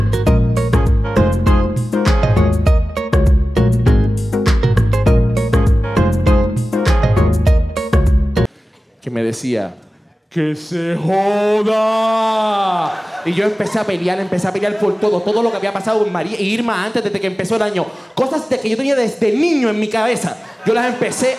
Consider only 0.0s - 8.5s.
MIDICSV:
0, 0, Header, 1, 6, 480
1, 0, Start_track
1, 0, Key_signature, -5, "minor"
1, 0, Tempo, 600000
1, 214, Time_signature, 4, 2, 24, 8
1, 6764, End_track
2, 0, Start_track
2, 0, Title_t, "Clean electric guitar"
2, 0, Program_c, 0, 27
2, 106, Note_on_c, 0, 70, 74
2, 112, Note_on_c, 0, 66, 61
2, 171, Note_off_c, 0, 70, 0
2, 175, Note_off_c, 0, 66, 0
2, 214, Note_on_c, 0, 75, 112
2, 220, Note_on_c, 0, 70, 87
2, 293, Note_off_c, 0, 75, 0
2, 297, Note_off_c, 0, 70, 0
2, 455, Note_on_c, 0, 73, 77
2, 462, Note_on_c, 0, 70, 60
2, 534, Note_off_c, 0, 73, 0
2, 538, Note_off_c, 0, 70, 0
2, 934, Note_on_c, 0, 72, 77
2, 941, Note_on_c, 0, 68, 59
2, 1013, Note_off_c, 0, 72, 0
2, 1018, Note_off_c, 0, 68, 0
2, 1174, Note_on_c, 0, 72, 89
2, 1180, Note_on_c, 0, 68, 70
2, 1318, Note_off_c, 0, 72, 0
2, 1322, Note_off_c, 0, 68, 0
2, 1786, Note_on_c, 0, 75, 77
2, 1792, Note_on_c, 0, 72, 56
2, 1850, Note_off_c, 0, 75, 0
2, 1855, Note_off_c, 0, 72, 0
2, 1893, Note_on_c, 0, 73, 82
2, 1900, Note_on_c, 0, 70, 67
2, 1973, Note_off_c, 0, 73, 0
2, 1977, Note_off_c, 0, 70, 0
2, 2133, Note_on_c, 0, 75, 106
2, 2139, Note_on_c, 0, 70, 81
2, 2213, Note_off_c, 0, 75, 0
2, 2217, Note_off_c, 0, 70, 0
2, 2374, Note_on_c, 0, 73, 75
2, 2380, Note_on_c, 0, 70, 55
2, 2453, Note_off_c, 0, 73, 0
2, 2457, Note_off_c, 0, 70, 0
2, 2853, Note_on_c, 0, 70, 85
2, 2860, Note_on_c, 0, 66, 66
2, 2932, Note_off_c, 0, 70, 0
2, 2937, Note_off_c, 0, 66, 0
2, 3094, Note_on_c, 0, 68, 84
2, 3100, Note_on_c, 0, 63, 66
2, 3238, Note_off_c, 0, 68, 0
2, 3242, Note_off_c, 0, 63, 0
2, 3705, Note_on_c, 0, 70, 76
2, 3712, Note_on_c, 0, 66, 61
2, 3770, Note_off_c, 0, 70, 0
2, 3775, Note_off_c, 0, 66, 0
2, 3946, Note_on_c, 0, 72, 74
2, 3952, Note_on_c, 0, 68, 58
2, 4011, Note_off_c, 0, 72, 0
2, 4015, Note_off_c, 0, 68, 0
2, 4053, Note_on_c, 0, 75, 108
2, 4060, Note_on_c, 0, 70, 89
2, 4133, Note_off_c, 0, 75, 0
2, 4137, Note_off_c, 0, 70, 0
2, 4294, Note_on_c, 0, 73, 74
2, 4301, Note_on_c, 0, 70, 58
2, 4373, Note_off_c, 0, 73, 0
2, 4378, Note_off_c, 0, 70, 0
2, 4774, Note_on_c, 0, 72, 79
2, 4781, Note_on_c, 0, 68, 61
2, 4853, Note_off_c, 0, 72, 0
2, 4858, Note_off_c, 0, 68, 0
2, 5015, Note_on_c, 0, 72, 91
2, 5021, Note_on_c, 0, 68, 67
2, 5158, Note_off_c, 0, 72, 0
2, 5163, Note_off_c, 0, 68, 0
2, 5626, Note_on_c, 0, 75, 77
2, 5633, Note_on_c, 0, 72, 59
2, 5691, Note_off_c, 0, 75, 0
2, 5695, Note_off_c, 0, 72, 0
2, 5733, Note_on_c, 0, 73, 81
2, 5740, Note_on_c, 0, 70, 65
2, 5812, Note_off_c, 0, 73, 0
2, 5818, Note_off_c, 0, 70, 0
2, 5974, Note_on_c, 0, 75, 104
2, 5979, Note_on_c, 0, 70, 82
2, 6053, Note_off_c, 0, 75, 0
2, 6057, Note_off_c, 0, 70, 0
2, 6214, Note_on_c, 0, 73, 75
2, 6220, Note_on_c, 0, 70, 57
2, 6293, Note_off_c, 0, 73, 0
2, 6297, Note_off_c, 0, 70, 0
2, 6695, Note_on_c, 0, 70, 88
2, 6701, Note_on_c, 0, 66, 69
2, 6764, Note_off_c, 0, 66, 0
2, 6764, Note_off_c, 0, 70, 0
2, 6764, End_track
3, 0, Start_track
3, 0, Title_t, "Synth pluck"
3, 0, Program_c, 1, 84
3, 211, Note_on_c, 1, 56, 95
3, 212, Note_on_c, 1, 61, 91
3, 214, Note_on_c, 1, 65, 92
3, 215, Note_on_c, 1, 70, 109
3, 552, Note_off_c, 1, 56, 0
3, 553, Note_off_c, 1, 61, 0
3, 554, Note_off_c, 1, 65, 0
3, 555, Note_off_c, 1, 70, 0
3, 581, Note_on_c, 1, 56, 82
3, 582, Note_on_c, 1, 61, 71
3, 584, Note_on_c, 1, 65, 69
3, 587, Note_on_c, 1, 70, 88
3, 905, Note_off_c, 1, 56, 0
3, 906, Note_off_c, 1, 61, 0
3, 907, Note_off_c, 1, 65, 0
3, 908, Note_off_c, 1, 70, 0
3, 930, Note_on_c, 1, 56, 78
3, 931, Note_on_c, 1, 63, 74
3, 933, Note_on_c, 1, 65, 71
3, 933, Note_on_c, 1, 72, 87
3, 1154, Note_off_c, 1, 56, 0
3, 1155, Note_off_c, 1, 63, 0
3, 1156, Note_off_c, 1, 65, 0
3, 1156, Note_off_c, 1, 72, 0
3, 1170, Note_on_c, 1, 56, 94
3, 1172, Note_on_c, 1, 63, 89
3, 1174, Note_on_c, 1, 65, 88
3, 1174, Note_on_c, 1, 72, 110
3, 1512, Note_off_c, 1, 56, 0
3, 1513, Note_off_c, 1, 63, 0
3, 1514, Note_off_c, 1, 65, 0
3, 1514, Note_off_c, 1, 72, 0
3, 1542, Note_on_c, 1, 56, 76
3, 1543, Note_on_c, 1, 63, 69
3, 1545, Note_on_c, 1, 65, 70
3, 1546, Note_on_c, 1, 72, 91
3, 1694, Note_off_c, 1, 56, 0
3, 1695, Note_off_c, 1, 63, 0
3, 1696, Note_off_c, 1, 65, 0
3, 1696, Note_off_c, 1, 72, 0
3, 1889, Note_on_c, 1, 56, 101
3, 1891, Note_on_c, 1, 65, 89
3, 1893, Note_on_c, 1, 66, 86
3, 1894, Note_on_c, 1, 73, 111
3, 2114, Note_off_c, 1, 56, 0
3, 2115, Note_off_c, 1, 65, 0
3, 2116, Note_off_c, 1, 66, 0
3, 2117, Note_off_c, 1, 73, 0
3, 2500, Note_on_c, 1, 56, 78
3, 2502, Note_on_c, 1, 65, 75
3, 2504, Note_on_c, 1, 66, 73
3, 2505, Note_on_c, 1, 73, 89
3, 2825, Note_off_c, 1, 56, 0
3, 2826, Note_off_c, 1, 65, 0
3, 2827, Note_off_c, 1, 66, 0
3, 2827, Note_off_c, 1, 73, 0
3, 2850, Note_on_c, 1, 56, 79
3, 2851, Note_on_c, 1, 65, 71
3, 2853, Note_on_c, 1, 66, 72
3, 2854, Note_on_c, 1, 73, 88
3, 3074, Note_off_c, 1, 56, 0
3, 3075, Note_off_c, 1, 65, 0
3, 3076, Note_off_c, 1, 66, 0
3, 3076, Note_off_c, 1, 73, 0
3, 3088, Note_on_c, 1, 56, 98
3, 3089, Note_on_c, 1, 60, 91
3, 3091, Note_on_c, 1, 66, 91
3, 3093, Note_on_c, 1, 70, 108
3, 3431, Note_off_c, 1, 56, 0
3, 3432, Note_off_c, 1, 60, 0
3, 3433, Note_off_c, 1, 66, 0
3, 3434, Note_off_c, 1, 70, 0
3, 3461, Note_on_c, 1, 56, 79
3, 3463, Note_on_c, 1, 60, 73
3, 3465, Note_on_c, 1, 66, 73
3, 3467, Note_on_c, 1, 70, 85
3, 3614, Note_off_c, 1, 56, 0
3, 3615, Note_off_c, 1, 60, 0
3, 3616, Note_off_c, 1, 66, 0
3, 3616, Note_off_c, 1, 70, 0
3, 4047, Note_on_c, 1, 56, 96
3, 4048, Note_on_c, 1, 61, 88
3, 4049, Note_on_c, 1, 65, 90
3, 4051, Note_on_c, 1, 70, 109
3, 4391, Note_off_c, 1, 56, 0
3, 4391, Note_off_c, 1, 61, 0
3, 4392, Note_off_c, 1, 65, 0
3, 4393, Note_off_c, 1, 70, 0
3, 4421, Note_on_c, 1, 56, 80
3, 4423, Note_on_c, 1, 61, 72
3, 4424, Note_on_c, 1, 65, 72
3, 4426, Note_on_c, 1, 70, 87
3, 4745, Note_off_c, 1, 56, 0
3, 4746, Note_off_c, 1, 61, 0
3, 4747, Note_off_c, 1, 65, 0
3, 4748, Note_off_c, 1, 70, 0
3, 4769, Note_on_c, 1, 56, 77
3, 4771, Note_on_c, 1, 63, 72
3, 4772, Note_on_c, 1, 65, 72
3, 4773, Note_on_c, 1, 72, 87
3, 4994, Note_off_c, 1, 56, 0
3, 4995, Note_off_c, 1, 63, 0
3, 4995, Note_off_c, 1, 65, 0
3, 4996, Note_off_c, 1, 72, 0
3, 5010, Note_on_c, 1, 56, 100
3, 5011, Note_on_c, 1, 63, 92
3, 5013, Note_on_c, 1, 65, 88
3, 5014, Note_on_c, 1, 72, 104
3, 5352, Note_off_c, 1, 56, 0
3, 5353, Note_off_c, 1, 63, 0
3, 5354, Note_off_c, 1, 65, 0
3, 5354, Note_off_c, 1, 72, 0
3, 5381, Note_on_c, 1, 56, 76
3, 5382, Note_on_c, 1, 63, 71
3, 5385, Note_on_c, 1, 65, 73
3, 5386, Note_on_c, 1, 72, 89
3, 5533, Note_off_c, 1, 56, 0
3, 5534, Note_off_c, 1, 63, 0
3, 5536, Note_off_c, 1, 65, 0
3, 5536, Note_off_c, 1, 72, 0
3, 5732, Note_on_c, 1, 56, 98
3, 5733, Note_on_c, 1, 65, 87
3, 5735, Note_on_c, 1, 66, 87
3, 5736, Note_on_c, 1, 73, 107
3, 5956, Note_off_c, 1, 56, 0
3, 5956, Note_off_c, 1, 65, 0
3, 5957, Note_off_c, 1, 66, 0
3, 5958, Note_off_c, 1, 73, 0
3, 6342, Note_on_c, 1, 56, 83
3, 6344, Note_on_c, 1, 65, 72
3, 6345, Note_on_c, 1, 66, 71
3, 6346, Note_on_c, 1, 73, 90
3, 6666, Note_off_c, 1, 56, 0
3, 6667, Note_off_c, 1, 65, 0
3, 6667, Note_off_c, 1, 66, 0
3, 6668, Note_off_c, 1, 73, 0
3, 6690, Note_on_c, 1, 56, 75
3, 6692, Note_on_c, 1, 65, 72
3, 6694, Note_on_c, 1, 66, 74
3, 6695, Note_on_c, 1, 73, 88
3, 6764, Note_off_c, 1, 56, 0
3, 6764, Note_off_c, 1, 65, 0
3, 6764, Note_off_c, 1, 66, 0
3, 6764, Note_off_c, 1, 73, 0
3, 6764, End_track
4, 0, Start_track
4, 0, Title_t, "Horn section"
4, 0, Program_c, 2, 61
4, 584, Note_on_c, 2, 53, 76
4, 585, Note_on_c, 2, 61, 83
4, 585, Note_on_c, 2, 68, 91
4, 671, Note_off_c, 2, 53, 0
4, 672, Note_off_c, 2, 61, 0
4, 672, Note_off_c, 2, 68, 0
4, 824, Note_on_c, 2, 53, 86
4, 825, Note_on_c, 2, 61, 86
4, 825, Note_on_c, 2, 70, 93
4, 911, Note_off_c, 2, 53, 0
4, 912, Note_off_c, 2, 61, 0
4, 912, Note_off_c, 2, 70, 0
4, 933, Note_on_c, 2, 65, 90
4, 933, Note_on_c, 2, 72, 99
4, 934, Note_on_c, 2, 56, 88
4, 1039, Note_off_c, 2, 56, 0
4, 1039, Note_off_c, 2, 65, 0
4, 1039, Note_off_c, 2, 72, 0
4, 1173, Note_on_c, 2, 63, 88
4, 1174, Note_on_c, 2, 53, 86
4, 1174, Note_on_c, 2, 68, 95
4, 1279, Note_off_c, 2, 63, 0
4, 1280, Note_off_c, 2, 53, 0
4, 1280, Note_off_c, 2, 68, 0
4, 1546, Note_on_c, 2, 70, 80
4, 1547, Note_on_c, 2, 66, 73
4, 1548, Note_on_c, 2, 58, 75
4, 1632, Note_off_c, 2, 70, 0
4, 1633, Note_off_c, 2, 58, 0
4, 1633, Note_off_c, 2, 66, 0
4, 1653, Note_on_c, 2, 53, 89
4, 1654, Note_on_c, 2, 61, 89
4, 1655, Note_on_c, 2, 68, 99
4, 2003, Note_off_c, 2, 53, 0
4, 2004, Note_off_c, 2, 61, 0
4, 2004, Note_off_c, 2, 68, 0
4, 4425, Note_on_c, 2, 53, 81
4, 4425, Note_on_c, 2, 61, 80
4, 4425, Note_on_c, 2, 68, 87
4, 4511, Note_off_c, 2, 53, 0
4, 4512, Note_off_c, 2, 61, 0
4, 4512, Note_off_c, 2, 68, 0
4, 4664, Note_on_c, 2, 53, 84
4, 4664, Note_on_c, 2, 61, 86
4, 4665, Note_on_c, 2, 70, 95
4, 4751, Note_off_c, 2, 53, 0
4, 4751, Note_off_c, 2, 61, 0
4, 4752, Note_off_c, 2, 70, 0
4, 4772, Note_on_c, 2, 65, 84
4, 4772, Note_on_c, 2, 72, 96
4, 4773, Note_on_c, 2, 56, 90
4, 4878, Note_off_c, 2, 65, 0
4, 4878, Note_off_c, 2, 72, 0
4, 4879, Note_off_c, 2, 56, 0
4, 5015, Note_on_c, 2, 53, 88
4, 5015, Note_on_c, 2, 63, 89
4, 5015, Note_on_c, 2, 68, 98
4, 5120, Note_off_c, 2, 53, 0
4, 5120, Note_off_c, 2, 63, 0
4, 5120, Note_off_c, 2, 68, 0
4, 5388, Note_on_c, 2, 66, 76
4, 5389, Note_on_c, 2, 58, 75
4, 5389, Note_on_c, 2, 70, 81
4, 5474, Note_off_c, 2, 58, 0
4, 5474, Note_off_c, 2, 66, 0
4, 5474, Note_off_c, 2, 70, 0
4, 5497, Note_on_c, 2, 61, 84
4, 5497, Note_on_c, 2, 68, 101
4, 5498, Note_on_c, 2, 53, 89
4, 5845, Note_off_c, 2, 53, 0
4, 5845, Note_off_c, 2, 61, 0
4, 5845, Note_off_c, 2, 68, 0
4, 6764, End_track
5, 0, Start_track
5, 0, Title_t, "Double bass"
5, 0, Program_c, 3, 43
5, 104, Note_on_c, 3, 32, 84
5, 184, Note_off_c, 3, 32, 0
5, 214, Note_on_c, 3, 34, 120
5, 579, Note_off_c, 3, 34, 0
5, 584, Note_on_c, 3, 32, 93
5, 838, Note_off_c, 3, 32, 0
5, 934, Note_on_c, 3, 29, 102
5, 1283, Note_off_c, 3, 29, 0
5, 1786, Note_on_c, 3, 32, 100
5, 1864, Note_off_c, 3, 32, 0
5, 1893, Note_on_c, 3, 39, 103
5, 2243, Note_off_c, 3, 39, 0
5, 2504, Note_on_c, 3, 37, 96
5, 2583, Note_off_c, 3, 37, 0
5, 2853, Note_on_c, 3, 34, 102
5, 3028, Note_off_c, 3, 34, 0
5, 3092, Note_on_c, 3, 32, 106
5, 3363, Note_off_c, 3, 32, 0
5, 3703, Note_on_c, 3, 32, 89
5, 3783, Note_off_c, 3, 32, 0
5, 3811, Note_on_c, 3, 32, 109
5, 3908, Note_off_c, 3, 32, 0
5, 4053, Note_on_c, 3, 34, 108
5, 4324, Note_off_c, 3, 34, 0
5, 4425, Note_on_c, 3, 32, 88
5, 4678, Note_off_c, 3, 32, 0
5, 4772, Note_on_c, 3, 29, 102
5, 5122, Note_off_c, 3, 29, 0
5, 5625, Note_on_c, 3, 32, 89
5, 5704, Note_off_c, 3, 32, 0
5, 5734, Note_on_c, 3, 39, 106
5, 6083, Note_off_c, 3, 39, 0
5, 6344, Note_on_c, 3, 37, 96
5, 6423, Note_off_c, 3, 37, 0
5, 6694, Note_on_c, 3, 34, 99
5, 6764, Note_off_c, 3, 34, 0
5, 6764, End_track
6, 0, Start_track
6, 0, Title_t, "Drums"
6, 104, Note_on_c, 9, 82, 85
6, 184, Note_off_c, 9, 82, 0
6, 213, Note_on_c, 9, 82, 80
6, 214, Note_on_c, 9, 36, 111
6, 293, Note_off_c, 9, 82, 0
6, 294, Note_off_c, 9, 36, 0
6, 452, Note_on_c, 9, 46, 57
6, 452, Note_on_c, 9, 82, 57
6, 461, Note_on_c, 9, 63, 69
6, 532, Note_off_c, 9, 46, 0
6, 532, Note_off_c, 9, 82, 0
6, 541, Note_off_c, 9, 63, 0
6, 583, Note_on_c, 9, 82, 71
6, 584, Note_on_c, 9, 36, 101
6, 587, Note_on_c, 9, 37, 123
6, 663, Note_off_c, 9, 82, 0
6, 664, Note_off_c, 9, 36, 0
6, 667, Note_off_c, 9, 37, 0
6, 688, Note_on_c, 9, 82, 72
6, 694, Note_on_c, 9, 36, 97
6, 768, Note_off_c, 9, 82, 0
6, 774, Note_off_c, 9, 36, 0
6, 929, Note_on_c, 9, 82, 57
6, 932, Note_on_c, 9, 37, 91
6, 935, Note_on_c, 9, 63, 88
6, 935, Note_on_c, 9, 64, 83
6, 1009, Note_off_c, 9, 82, 0
6, 1012, Note_off_c, 9, 37, 0
6, 1015, Note_off_c, 9, 63, 0
6, 1015, Note_off_c, 9, 64, 0
6, 1059, Note_on_c, 9, 82, 84
6, 1071, Note_on_c, 9, 63, 76
6, 1139, Note_off_c, 9, 82, 0
6, 1151, Note_off_c, 9, 63, 0
6, 1172, Note_on_c, 9, 36, 107
6, 1175, Note_on_c, 9, 82, 74
6, 1179, Note_on_c, 9, 64, 75
6, 1252, Note_off_c, 9, 36, 0
6, 1255, Note_off_c, 9, 82, 0
6, 1259, Note_off_c, 9, 64, 0
6, 1311, Note_on_c, 9, 63, 72
6, 1391, Note_off_c, 9, 63, 0
6, 1411, Note_on_c, 9, 45, 76
6, 1418, Note_on_c, 9, 46, 56
6, 1418, Note_on_c, 9, 82, 56
6, 1491, Note_off_c, 9, 45, 0
6, 1498, Note_off_c, 9, 46, 0
6, 1498, Note_off_c, 9, 82, 0
6, 1536, Note_on_c, 9, 82, 71
6, 1616, Note_off_c, 9, 82, 0
6, 1651, Note_on_c, 9, 37, 88
6, 1651, Note_on_c, 9, 39, 88
6, 1653, Note_on_c, 9, 36, 98
6, 1654, Note_on_c, 9, 82, 82
6, 1662, Note_on_c, 9, 64, 76
6, 1731, Note_off_c, 9, 37, 0
6, 1731, Note_off_c, 9, 39, 0
6, 1733, Note_off_c, 9, 36, 0
6, 1734, Note_off_c, 9, 82, 0
6, 1742, Note_off_c, 9, 64, 0
6, 1787, Note_on_c, 9, 45, 96
6, 1867, Note_off_c, 9, 45, 0
6, 1893, Note_on_c, 9, 82, 60
6, 1901, Note_on_c, 9, 63, 77
6, 1901, Note_on_c, 9, 64, 74
6, 1973, Note_off_c, 9, 82, 0
6, 1981, Note_off_c, 9, 63, 0
6, 1981, Note_off_c, 9, 64, 0
6, 2023, Note_on_c, 9, 82, 86
6, 2103, Note_off_c, 9, 82, 0
6, 2131, Note_on_c, 9, 82, 80
6, 2133, Note_on_c, 9, 36, 116
6, 2211, Note_off_c, 9, 82, 0
6, 2213, Note_off_c, 9, 36, 0
6, 2373, Note_on_c, 9, 82, 56
6, 2379, Note_on_c, 9, 63, 66
6, 2453, Note_off_c, 9, 82, 0
6, 2459, Note_off_c, 9, 63, 0
6, 2503, Note_on_c, 9, 82, 66
6, 2504, Note_on_c, 9, 36, 102
6, 2507, Note_on_c, 9, 37, 124
6, 2583, Note_off_c, 9, 82, 0
6, 2584, Note_off_c, 9, 36, 0
6, 2587, Note_off_c, 9, 37, 0
6, 2609, Note_on_c, 9, 82, 73
6, 2613, Note_on_c, 9, 36, 97
6, 2689, Note_off_c, 9, 82, 0
6, 2693, Note_off_c, 9, 36, 0
6, 2849, Note_on_c, 9, 82, 56
6, 2852, Note_on_c, 9, 63, 86
6, 2852, Note_on_c, 9, 64, 83
6, 2929, Note_off_c, 9, 82, 0
6, 2932, Note_off_c, 9, 63, 0
6, 2932, Note_off_c, 9, 64, 0
6, 2979, Note_on_c, 9, 82, 85
6, 2989, Note_on_c, 9, 63, 73
6, 3059, Note_off_c, 9, 82, 0
6, 3069, Note_off_c, 9, 63, 0
6, 3092, Note_on_c, 9, 36, 107
6, 3097, Note_on_c, 9, 64, 80
6, 3097, Note_on_c, 9, 82, 74
6, 3172, Note_off_c, 9, 36, 0
6, 3177, Note_off_c, 9, 64, 0
6, 3177, Note_off_c, 9, 82, 0
6, 3232, Note_on_c, 9, 63, 73
6, 3312, Note_off_c, 9, 63, 0
6, 3339, Note_on_c, 9, 46, 55
6, 3339, Note_on_c, 9, 82, 55
6, 3419, Note_off_c, 9, 46, 0
6, 3419, Note_off_c, 9, 82, 0
6, 3459, Note_on_c, 9, 82, 72
6, 3539, Note_off_c, 9, 82, 0
6, 3574, Note_on_c, 9, 36, 95
6, 3575, Note_on_c, 9, 37, 89
6, 3575, Note_on_c, 9, 39, 88
6, 3578, Note_on_c, 9, 82, 80
6, 3584, Note_on_c, 9, 64, 72
6, 3654, Note_off_c, 9, 36, 0
6, 3655, Note_off_c, 9, 37, 0
6, 3655, Note_off_c, 9, 39, 0
6, 3658, Note_off_c, 9, 82, 0
6, 3664, Note_off_c, 9, 64, 0
6, 3712, Note_on_c, 9, 45, 98
6, 3792, Note_off_c, 9, 45, 0
6, 3816, Note_on_c, 9, 82, 60
6, 3818, Note_on_c, 9, 37, 101
6, 3822, Note_on_c, 9, 63, 78
6, 3822, Note_on_c, 9, 64, 76
6, 3896, Note_off_c, 9, 82, 0
6, 3898, Note_off_c, 9, 37, 0
6, 3902, Note_off_c, 9, 63, 0
6, 3902, Note_off_c, 9, 64, 0
6, 3945, Note_on_c, 9, 82, 81
6, 4025, Note_off_c, 9, 82, 0
6, 4054, Note_on_c, 9, 36, 111
6, 4054, Note_on_c, 9, 82, 82
6, 4134, Note_off_c, 9, 36, 0
6, 4134, Note_off_c, 9, 82, 0
6, 4294, Note_on_c, 9, 46, 58
6, 4294, Note_on_c, 9, 82, 58
6, 4299, Note_on_c, 9, 63, 68
6, 4374, Note_off_c, 9, 46, 0
6, 4374, Note_off_c, 9, 82, 0
6, 4379, Note_off_c, 9, 63, 0
6, 4424, Note_on_c, 9, 36, 98
6, 4425, Note_on_c, 9, 82, 70
6, 4428, Note_on_c, 9, 37, 119
6, 4504, Note_off_c, 9, 36, 0
6, 4505, Note_off_c, 9, 82, 0
6, 4508, Note_off_c, 9, 37, 0
6, 4531, Note_on_c, 9, 82, 73
6, 4534, Note_on_c, 9, 36, 98
6, 4611, Note_off_c, 9, 82, 0
6, 4614, Note_off_c, 9, 36, 0
6, 4771, Note_on_c, 9, 82, 56
6, 4774, Note_on_c, 9, 37, 90
6, 4774, Note_on_c, 9, 63, 86
6, 4774, Note_on_c, 9, 64, 83
6, 4851, Note_off_c, 9, 82, 0
6, 4854, Note_off_c, 9, 37, 0
6, 4854, Note_off_c, 9, 63, 0
6, 4854, Note_off_c, 9, 64, 0
6, 4900, Note_on_c, 9, 82, 82
6, 4911, Note_on_c, 9, 63, 76
6, 4980, Note_off_c, 9, 82, 0
6, 4991, Note_off_c, 9, 63, 0
6, 5013, Note_on_c, 9, 36, 108
6, 5017, Note_on_c, 9, 82, 69
6, 5018, Note_on_c, 9, 64, 74
6, 5093, Note_off_c, 9, 36, 0
6, 5097, Note_off_c, 9, 82, 0
6, 5098, Note_off_c, 9, 64, 0
6, 5150, Note_on_c, 9, 63, 73
6, 5230, Note_off_c, 9, 63, 0
6, 5251, Note_on_c, 9, 45, 75
6, 5259, Note_on_c, 9, 46, 55
6, 5259, Note_on_c, 9, 82, 53
6, 5331, Note_off_c, 9, 45, 0
6, 5339, Note_off_c, 9, 46, 0
6, 5339, Note_off_c, 9, 82, 0
6, 5378, Note_on_c, 9, 82, 73
6, 5458, Note_off_c, 9, 82, 0
6, 5492, Note_on_c, 9, 37, 87
6, 5492, Note_on_c, 9, 39, 89
6, 5493, Note_on_c, 9, 36, 99
6, 5495, Note_on_c, 9, 82, 79
6, 5503, Note_on_c, 9, 64, 75
6, 5572, Note_off_c, 9, 37, 0
6, 5572, Note_off_c, 9, 39, 0
6, 5573, Note_off_c, 9, 36, 0
6, 5575, Note_off_c, 9, 82, 0
6, 5583, Note_off_c, 9, 64, 0
6, 5628, Note_on_c, 9, 45, 96
6, 5708, Note_off_c, 9, 45, 0
6, 5735, Note_on_c, 9, 82, 63
6, 5742, Note_on_c, 9, 63, 79
6, 5742, Note_on_c, 9, 64, 75
6, 5815, Note_off_c, 9, 82, 0
6, 5822, Note_off_c, 9, 63, 0
6, 5822, Note_off_c, 9, 64, 0
6, 5865, Note_on_c, 9, 82, 83
6, 5945, Note_off_c, 9, 82, 0
6, 5973, Note_on_c, 9, 36, 113
6, 5973, Note_on_c, 9, 82, 80
6, 6053, Note_off_c, 9, 36, 0
6, 6053, Note_off_c, 9, 82, 0
6, 6212, Note_on_c, 9, 46, 55
6, 6212, Note_on_c, 9, 82, 57
6, 6219, Note_on_c, 9, 63, 66
6, 6292, Note_off_c, 9, 46, 0
6, 6292, Note_off_c, 9, 82, 0
6, 6299, Note_off_c, 9, 63, 0
6, 6343, Note_on_c, 9, 82, 70
6, 6344, Note_on_c, 9, 36, 97
6, 6346, Note_on_c, 9, 37, 127
6, 6423, Note_off_c, 9, 82, 0
6, 6424, Note_off_c, 9, 36, 0
6, 6426, Note_off_c, 9, 37, 0
6, 6449, Note_on_c, 9, 82, 75
6, 6454, Note_on_c, 9, 36, 95
6, 6529, Note_off_c, 9, 82, 0
6, 6534, Note_off_c, 9, 36, 0
6, 6690, Note_on_c, 9, 82, 57
6, 6694, Note_on_c, 9, 63, 86
6, 6694, Note_on_c, 9, 64, 85
6, 6764, Note_off_c, 9, 63, 0
6, 6764, Note_off_c, 9, 64, 0
6, 6764, Note_off_c, 9, 82, 0
6, 6764, End_track
0, 0, End_of_file